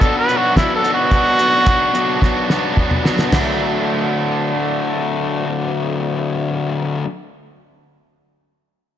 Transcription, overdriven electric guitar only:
0.01 B2 F#3 B3 D4 F#4
0.28 B2 F#3 B3 D4 F#4
0.56 B2 F#3 B3 D4 F#4
0.84 B2 F#3 B3 D4 F#4
1.11 B2 F#3 B3 D4 F#4
1.38 B2 F#3 B3 D4 F#4
1.66 B2 F#3 B3 D4 F#4
1.94 B2 F#3 B3 D4 F#4
2.21 B2 F#3 B3 D4 F#4
2.50 B2 F#3 B3 D4 F#4
2.77 B2 F#3 B3 D4 F#4
3.04 B2 F#3 B3 D4 F#4
3.30 D3 F#3 A3 D4

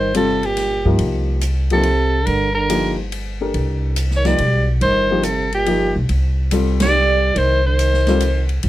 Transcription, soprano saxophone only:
Already playing: C5
0.17 A4
0.46 G4
1.73 A4
2.26 A#4
2.55 A#4
4.17 C#5
4.27 D5
4.82 C5
5.24 A4
5.54 G4
6.82 D5
7.38 C5
7.66 C5

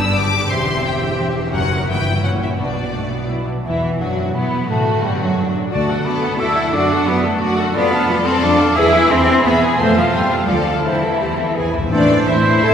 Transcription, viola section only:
Already playing: B3 D4
0.50 C4 G4
1.53 C#4 F#4
1.88 B3 E4
2.24 C#4
2.60 B3 D4
2.95 A3
3.12 B3
3.29 E4
3.47 D4
3.65 E3
4.01 F#3
4.36 B3
4.70 A3
5.04 G3
5.21 F#3
5.73 F#4 D5
5.89 A4 F#5
6.05 F#4 D5
6.22 A4 F#5
6.39 F#4 D5
6.56 A4 F#5
6.73 F#4 D5
6.90 A4 F#5
7.06 F#4 D5
7.23 A4 F#5
7.41 F#4 D5
7.58 A4 F#5
7.75 F4 D5
7.92 A4 F5
8.08 F4 D5
8.24 A4 F5
8.41 F4 D5
8.57 A4 F5
8.75 G#4 E5
8.92 B4 G#5
9.09 G#4 E5
9.27 B4 G#5
9.44 G#4 E5
9.62 B4 G#5
9.79 C5 E5
9.97 A4 F5
10.14 C5 E5
10.31 A4 F5
10.49 F4 D5
10.67 A4 F5
10.85 E4 C5
11.03 A4
11.20 G4
11.37 A4
11.55 G#4
11.73 E4
11.91 A3 C4
12.09 E3 A3
12.28 A3 C4
12.46 E3 A3
12.64 A3 C4

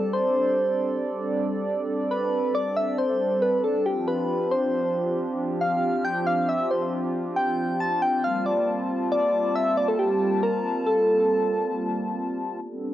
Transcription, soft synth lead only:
Already playing: A4
0.13 C5
2.11 B4
2.55 D5
2.76 E5
2.98 C5
3.42 B4
3.64 A4
3.86 G4
4.08 B4
4.51 C5
5.61 F5
6.05 G5
6.27 F5
6.49 E5
6.71 C5
7.36 G5
7.80 A5
8.02 G5
8.24 F5
8.46 D5
9.12 D5
9.56 E5
9.77 D5
9.88 A4
9.99 G4
10.43 A#4
10.87 A4

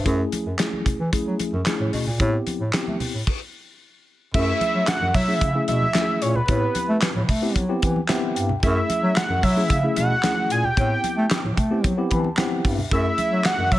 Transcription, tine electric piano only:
Already playing: C5 E5
0.05 A3 C#4 E4 G#4
0.58 A3 C#4 E4 G#4
1.12 A3 C#4 E4 G#4
1.66 A3 C#4 E4 G#4
2.20 B3 C4 E4 G4
2.73 B3 C4 E4 G4
4.34 A3 C#4 E4 G#4
5.28 A3 C#4 E4 G#4
5.55 A3 C#4 E4 G#4
5.94 A3 C#4 E4 F#4
6.02 G#4
6.48 B3 C4 E4 G4
7.42 B3 C4 E4 G4
7.69 B3 C4 E4 G4
8.09 B3 C4 E4 G4 E5
8.36 G5
8.62 A3 C#4 E4 G#4
9.56 A3 C#4 E4 G#4
9.83 A3 C#4 E4 G#4
10.23 A3 C#4 E4 G#4
10.77 B3 C4 E4 G4
11.70 B3 C4 E4 G4
11.97 B3 C4 E4 G4
12.11 B5
12.19 A5
12.37 B3 C4 E4 G4 F#5
12.73 E5
12.91 A3 C#4 E4 G#4

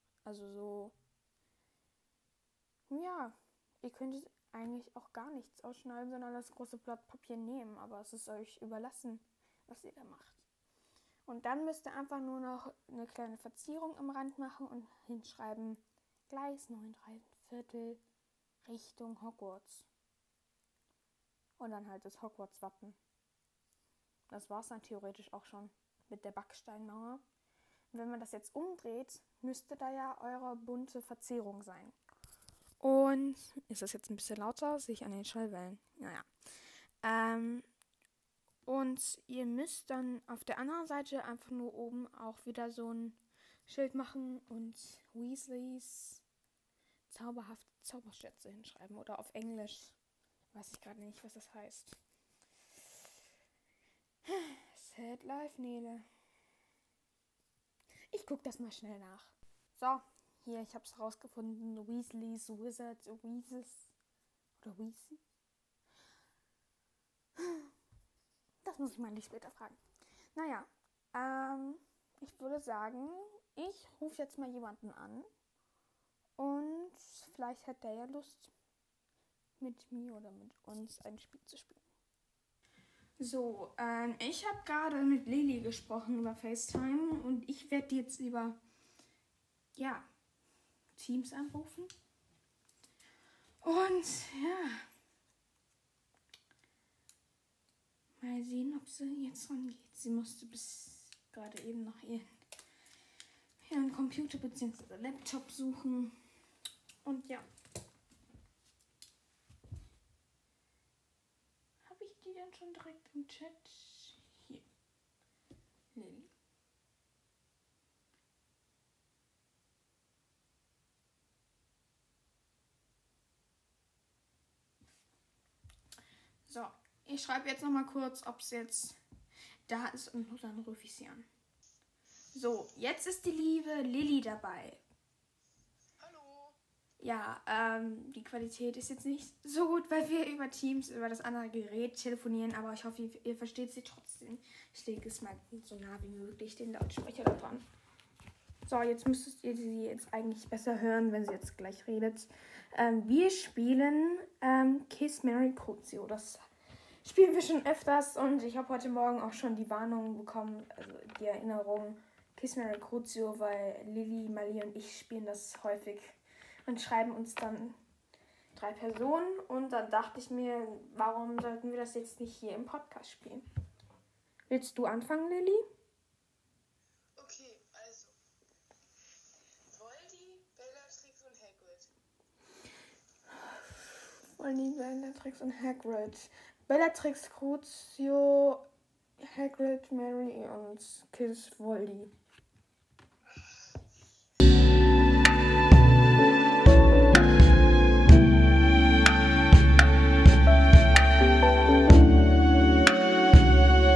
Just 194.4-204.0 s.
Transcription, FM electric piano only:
Already playing: D3 A3 B3 C#4 F#4
196.19 C#4 A4
196.67 E4 C#5
196.92 D4 B4
197.13 D3 G#3 A#3 C4 F4
198.07 C#3 G3 A3
198.11 B3 E4
200.47 E5
200.95 G5
201.21 B3 G4
201.43 B4 A5
201.68 C#4 A4
201.88 F#3 A3 D4
201.92 C#4 E4

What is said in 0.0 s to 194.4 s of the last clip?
Also so. Ja, ihr könntet eigentlich auch gar nichts ausschneiden, sondern das große Blatt Papier nehmen, aber es ist euch überlassen, was ihr da macht. Und dann müsst ihr einfach nur noch eine kleine Verzierung am Rand machen und hinschreiben Gleis 9, 3 Viertel Richtung Hogwarts. Und dann halt das Hogwarts-Wappen. Das war es dann theoretisch auch schon mit der Backsteinmauer. Und wenn man das jetzt umdreht, müsste da ja eure bunte Verzierung sein. Und ist das jetzt ein bisschen lauter? Sehe ich an den Schallwellen. Naja. Ähm, und ihr müsst dann auf der anderen Seite einfach nur oben auch wieder so ein Schild machen und Weasleys zauberhafte Zauberschätze hinschreiben. Oder auf Englisch. Weiß ich gerade nicht, was das heißt. Sad Life, Nele. Ich guck das mal schnell nach. So, hier, ich hab's rausgefunden. Weasleys, Wizards, Weezes. Oder Weezy? Das muss ich mal nicht später fragen. Naja, ähm, ich würde sagen, ich rufe jetzt mal jemanden an. Und vielleicht hat der ja Lust, mit mir oder mit uns ein Spiel zu spielen. So, ähm, ich habe gerade mit Lili gesprochen über FaceTime und ich werde jetzt über, ja, Teams anrufen. Und ja, mal sehen, ob sie jetzt rangeht. Sie musste bis gerade eben noch ihren, ihren Computer bzw. Laptop suchen. Und ja. Habe ich die denn schon direkt im Chat? Hier. Lilly. So, ich schreibe jetzt noch mal kurz, ob es jetzt da ist und dann rufe ich sie an. So, jetzt ist die liebe Lilly dabei. Hallo. Ja, ähm, die Qualität ist jetzt nicht so gut, weil wir über Teams, über das andere Gerät telefonieren, aber ich hoffe, ihr, ihr versteht sie trotzdem. Ich lege es mal so nah wie möglich, den Lautsprecher da dran. So, jetzt müsstet ihr sie jetzt eigentlich besser hören, wenn sie jetzt gleich redet. Ähm, wir spielen ähm, Kiss Mary Crucio. Das spielen wir schon öfters und ich habe heute Morgen auch schon die Warnung bekommen, also die Erinnerung Kiss Mary Crucio, weil Lilly, Mali und ich spielen das häufig und schreiben uns dann drei Personen und dann dachte ich mir, warum sollten wir das jetzt nicht hier im Podcast spielen? Willst du anfangen, Lilly? Okay, also. Voldy, Bellatrix und Hagrid. Voldy, Bellatrix und Hagrid. Bellatrix, Crucio, Hagrid, Mary und Kiss Voldy.